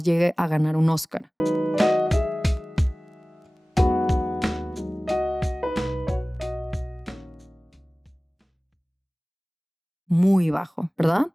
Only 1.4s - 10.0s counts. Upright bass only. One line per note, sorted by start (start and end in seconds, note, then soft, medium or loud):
3.78 4.40 E2 loud
4.43 5.10 D#2 loud
5.10 5.72 C#2 loud
5.76 6.07 C2 medium
6.08 7.03 B1 medium
7.07 7.70 A#1 medium
7.74 8.36 C#2 medium
8.39 9.02 C2 medium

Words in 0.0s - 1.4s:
llegue a ganar un Oscar?